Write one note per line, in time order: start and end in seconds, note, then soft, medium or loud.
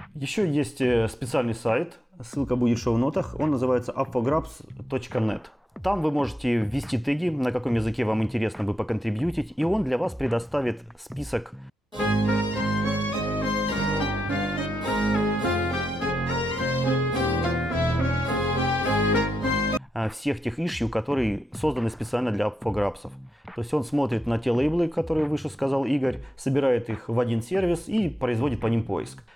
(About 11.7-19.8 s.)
11.92 13.64 G#3 medium
11.92 13.65 C4 medium
11.92 13.66 D#4 medium
11.98 12.49 G#1 medium
11.98 12.46 G#2 medium
11.98 12.49 G#2 medium
11.98 12.07 C4 medium
11.98 12.06 G#4 loud
11.98 12.12 G#4 loud
11.98 12.26 G#5 loud
12.27 12.36 C4 medium
12.27 12.55 A#4 medium
12.27 12.41 A#4 loud
12.27 12.55 A#5 loud
12.55 13.07 G#1 medium
12.55 13.07 G#2 medium
12.55 13.04 G#2 medium
12.55 12.65 C4 medium
12.55 12.86 C5 medium
12.55 12.64 C5 medium
12.55 12.85 C6 loud
12.85 12.93 C4 medium
12.85 13.15 C#5 medium
12.85 13.13 C#5 medium
12.85 13.13 C#6 loud
13.13 13.64 G#1 medium
13.13 13.62 G#2 medium
13.13 13.65 G#2 medium
13.13 13.22 C4 medium
13.13 13.43 D#5 medium
13.13 13.42 D#5 medium
13.13 13.21 D#6 loud
13.42 13.51 C4 medium
13.42 13.71 C5 medium
13.42 13.71 C5 loud
13.42 13.71 C6 loud
13.68 14.22 G1 medium
13.68 14.81 C#4 medium
13.68 14.82 D#4 medium
13.68 14.00 A#4 loud
13.68 13.99 A#4 loud
13.68 14.00 A#5 loud
13.72 14.19 G2 medium
13.72 14.22 G2 loud
13.72 13.80 C#4 medium
13.99 14.08 C#4 medium
13.99 14.28 G4 medium
13.99 14.08 G5 loud
14.28 14.79 G1 medium
14.28 14.79 G2 medium
14.28 14.77 G2 medium
14.28 14.37 C#4 medium
14.28 14.36 F4 medium
14.28 14.57 F4 medium
14.28 14.57 F5 loud
14.57 14.66 C#4 medium
14.57 14.85 D#4 medium
14.57 14.89 D#4 medium
14.57 14.65 D#5 loud
14.81 15.39 G#3 medium
14.81 15.38 C4 medium
14.81 15.41 D#4 medium
14.85 15.37 G#1 medium
14.85 15.36 G#2 medium
14.85 15.34 G#2 medium
14.85 14.94 C4 medium
14.85 15.41 G#4 medium
14.85 14.94 A#4 loud
14.85 15.16 A#4 medium
14.85 15.14 A#5 loud
15.15 15.23 C4 medium
15.15 15.43 G#4 medium
15.15 15.43 G#5 medium
15.39 15.94 F2 medium
15.39 17.09 C4 medium
15.39 17.10 F4 medium
15.39 17.10 G#4 medium
15.43 15.94 F1 medium
15.43 15.91 F2 medium
15.43 15.51 C4 medium
15.43 15.72 F4 loud
15.43 15.52 F5 loud
15.72 15.80 C4 medium
15.72 15.86 G4 medium
15.72 15.81 G4 medium
15.72 16.00 G5 loud
16.01 16.51 F1 medium
16.01 16.48 F2 medium
16.01 16.51 F2 medium
16.01 16.09 C4 medium
16.01 16.31 G#4 loud
16.01 16.10 G#4 loud
16.01 16.10 G#5 loud
16.29 16.37 C4 medium
16.29 16.58 A#4 medium
16.29 16.57 A#5 loud
16.58 17.08 F1 medium
16.58 17.08 F2 medium
16.58 17.05 F2 medium
16.58 16.66 C4 medium
16.58 16.86 C5 loud
16.58 16.71 C5 loud
16.58 16.86 C6 loud
16.86 16.94 C4 medium
16.86 17.15 G#4 loud
16.86 17.17 G#4 medium
16.86 16.95 G#5 loud
17.12 17.65 E1 medium
17.12 17.65 E2 loud
17.12 18.24 A#3 medium
17.12 18.25 C4 medium
17.12 17.23 C4 medium
17.12 18.26 G4 medium
17.12 17.43 G4 loud
17.12 17.44 G4 loud
17.12 17.22 G5 loud
17.16 17.63 E2 medium
17.43 17.51 C4 medium
17.43 17.52 F4 medium
17.43 17.74 F4 loud
17.43 17.51 F5 loud
17.71 18.22 E1 loud
17.71 18.22 E2 medium
17.71 18.20 E2 medium
17.71 17.79 C4 medium
17.71 18.02 E4 loud
17.71 18.00 E4 loud
17.71 18.00 E5 loud
18.00 18.08 C4 medium
18.00 18.27 C#4 medium
18.00 18.29 C#4 medium
18.00 18.29 C#5 loud
18.25 18.79 F1 loud
18.25 18.82 G#3 medium
18.25 18.83 C4 medium
18.25 18.84 F4 medium
18.25 18.57 G#4 loud
18.29 18.80 F2 medium
18.29 18.77 F2 medium
18.29 18.37 C4 medium
18.29 18.58 G#4 loud
18.29 18.58 G#5 loud
18.57 18.66 C4 medium
18.57 18.87 G4 medium
18.57 18.87 G4 loud
18.57 18.86 G5 loud
18.83 19.37 G#1 loud
18.83 19.37 G#2 loud
18.83 19.77 G#3 medium
18.83 19.77 C4 medium
18.83 18.94 C4 medium
18.83 19.77 D#4 medium
18.83 19.14 G#4 loud
18.83 19.13 G#4 loud
18.83 18.95 G#5 loud
18.87 19.34 G#2 medium
19.14 19.23 C4 medium
19.14 19.27 A#4 medium
19.14 19.22 A#4 medium
19.14 19.24 A#5 loud
19.43 19.77 G#1 medium
19.43 19.77 G#2 medium
19.43 19.52 C4 medium
19.43 19.71 C5 medium
19.43 19.72 C5 loud
19.43 19.72 C6 loud
19.71 19.77 C4 medium
19.71 19.77 D#5 loud
19.71 19.77 D#6 loud